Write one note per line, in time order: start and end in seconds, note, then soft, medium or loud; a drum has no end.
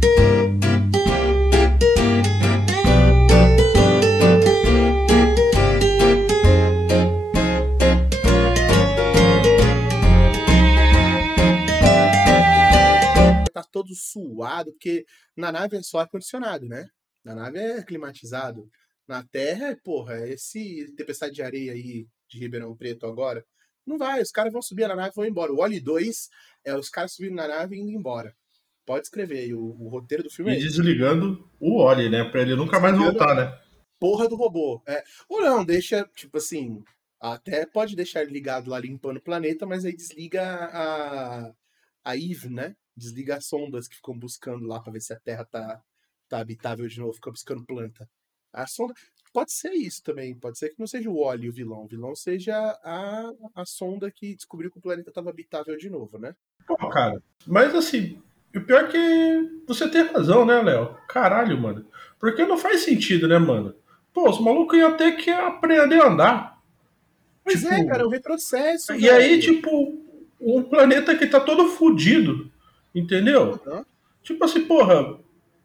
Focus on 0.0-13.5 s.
0.02 0.43 A#4 medium
0.17 0.89 G2 medium
0.17 0.39 C3 medium
0.17 0.39 G3 medium
0.17 0.39 A#3 medium
0.17 0.39 E4 medium
0.17 0.39 G4 medium
0.62 0.74 C3 medium
0.62 0.74 G3 medium
0.62 0.74 A#3 medium
0.62 0.74 E4 medium
0.62 0.74 G4 medium
0.94 1.49 G4 medium
1.06 1.78 C2 medium
1.06 1.29 C3 medium
1.06 1.29 G3 medium
1.06 1.29 A#3 medium
1.06 1.29 E4 medium
1.06 1.29 G4 medium
1.52 1.63 C3 medium
1.52 1.63 G3 medium
1.52 1.64 A#3 medium
1.52 1.64 E4 medium
1.52 1.64 G4 loud
1.52 1.61 G#4 medium
1.81 1.96 A#4 medium
1.96 2.68 G2 medium
1.96 2.19 C3 medium
1.96 2.19 G3 medium
1.96 2.19 A#3 medium
1.96 2.19 E4 medium
1.96 2.24 G4 medium
1.96 2.19 G4 medium
2.24 2.68 G#4 medium
2.43 2.54 C3 medium
2.43 2.54 G3 medium
2.43 2.54 A#3 medium
2.43 2.54 E4 medium
2.43 2.54 G4 medium
2.68 3.26 G4 medium
2.84 3.57 B1 medium
2.84 3.08 B2 medium
2.84 3.08 F3 medium
2.84 3.08 B3 medium
2.84 3.08 D4 medium
2.84 3.08 G4 medium
2.84 3.08 B4 medium
3.29 3.42 B2 medium
3.29 3.43 F3 medium
3.29 3.43 B3 medium
3.29 3.42 D4 medium
3.29 3.42 G4 medium
3.29 3.56 A4 medium
3.29 3.43 B4 medium
3.58 3.75 B4 loud
3.74 4.47 G2 medium
3.74 3.98 B2 medium
3.74 3.98 F3 medium
3.74 3.98 B3 medium
3.74 3.98 D4 medium
3.74 4.02 G4 medium
3.74 3.98 G4 medium
3.74 3.98 B4 medium
4.02 4.40 A4 medium
4.21 4.32 B2 medium
4.21 4.33 F3 medium
4.21 4.32 B3 medium
4.21 4.32 D4 medium
4.21 4.33 G4 medium
4.21 4.32 B4 medium
4.42 4.50 F4 medium
4.46 5.08 G4 medium
4.64 5.36 C2 medium
4.64 4.87 C3 medium
4.64 4.87 G3 medium
4.64 4.87 A#3 medium
4.64 4.87 E4 medium
4.64 4.88 G4 medium
5.08 5.21 C3 medium
5.08 5.22 G3 medium
5.08 5.22 A#3 medium
5.08 5.22 E4 medium
5.08 5.22 G4 loud
5.08 5.36 G#4 medium
5.37 5.52 A#4 medium
5.52 6.26 G1 medium
5.52 5.76 C3 medium
5.52 5.77 G3 medium
5.52 5.77 A#3 medium
5.52 5.77 E4 medium
5.52 5.80 G4 medium
5.52 5.77 G4 medium
5.81 6.29 G4 medium
5.99 6.11 C3 medium
5.99 6.11 G3 medium
5.99 6.12 A#3 medium
5.99 6.12 E4 medium
5.99 6.12 G4 medium
6.29 7.76 G#4 medium
6.43 7.16 F2 medium
6.43 6.66 F3 medium
6.43 6.66 C4 medium
6.43 6.66 D#4 medium
6.43 6.66 G#4 medium
6.89 7.01 F3 medium
6.89 7.01 C4 medium
6.89 7.01 D#4 medium
6.89 7.01 G#4 medium
7.34 8.06 C2 medium
7.34 7.57 F3 medium
7.34 7.57 C4 medium
7.34 7.57 D#4 medium
7.34 7.57 G#4 medium
7.80 7.91 F3 medium
7.80 7.92 C4 medium
7.80 7.92 D#4 medium
7.80 7.92 G#4 medium
8.12 8.25 C5 medium
8.24 8.68 A#1 medium
8.24 8.46 F3 medium
8.24 8.46 G#3 medium
8.24 8.46 C#4 medium
8.24 8.72 F4 medium
8.24 8.46 F4 medium
8.24 8.46 A#4 medium
8.24 8.55 C#5 medium
8.56 8.71 D#5 medium
8.68 9.12 G1 medium
8.68 8.80 F3 medium
8.68 8.80 G#3 medium
8.68 8.81 C#4 medium
8.68 10.06 C#4 medium
8.68 8.81 F4 medium
8.68 8.81 A#4 medium
8.73 9.13 C#5 medium
8.97 9.13 C#4 soft
8.97 9.13 F4 medium
8.97 9.13 A#4 medium
9.14 9.58 G#1 medium
9.14 9.35 F3 medium
9.14 9.36 G#3 medium
9.14 9.36 C#4 medium
9.14 9.36 F4 medium
9.14 9.36 A#4 medium
9.14 9.44 C5 loud
9.44 9.60 A#4 medium
9.58 10.02 A#1 medium
9.58 9.70 F3 medium
9.58 9.70 G#3 medium
9.58 9.70 C#4 medium
9.58 9.70 F4 medium
9.58 9.89 G#4 medium
9.58 9.70 A#4 medium
9.90 10.33 G4 medium
10.02 10.29 F1 medium
10.02 10.24 F3 medium
10.02 10.24 C4 medium
10.02 10.25 D#4 medium
10.02 11.83 D#4 loud
10.02 10.25 G#4 medium
10.31 10.48 G#4 medium
10.31 muted upright bass stroke soft
10.47 10.91 C2 medium
10.47 10.59 F3 medium
10.47 10.59 C4 medium
10.47 10.60 D#4 medium
10.47 10.59 G#4 medium
10.47 10.91 C5 medium
10.77 10.92 C4 soft
10.77 10.92 D#4 medium
10.77 10.93 G#4 medium
10.92 11.18 F2 medium
10.92 11.15 F3 medium
10.92 11.15 C4 medium
10.92 11.15 D#4 medium
10.92 11.15 G#4 medium
11.20 muted upright bass stroke soft
11.37 11.80 D#2 medium
11.37 11.49 F3 medium
11.37 11.49 C4 medium
11.37 11.49 D#4 medium
11.37 11.49 G#4 medium
11.68 11.84 D#5 medium
11.81 12.25 G2 medium
11.81 12.04 D3 medium
11.81 12.04 F3 medium
11.81 12.04 B3 medium
11.81 12.04 D4 medium
11.81 13.47 G4 loud
11.81 12.04 G4 medium
11.86 12.13 E5 medium
12.13 12.23 F5 loud
12.25 12.69 E2 medium
12.25 12.38 D3 medium
12.25 12.38 F3 medium
12.25 12.38 B3 medium
12.25 12.38 D4 loud
12.25 12.38 G4 medium
12.25 12.29 D#5 medium
12.25 12.73 E5 loud
12.55 12.71 B3 soft
12.55 12.71 D4 soft
12.55 12.71 G4 medium
12.70 13.14 D2 medium
12.70 12.93 D3 medium
12.70 12.93 F3 medium
12.70 12.93 B3 medium
12.70 12.93 D4 medium
12.70 12.93 G4 medium
12.70 13.01 D5 loud
13.02 13.15 C5 medium
13.14 13.47 C#2 medium
13.14 13.27 D3 medium
13.14 13.28 F3 medium
13.14 13.28 B3 medium
13.14 13.28 D4 medium
13.14 13.28 G4 medium
13.14 13.23 B4 medium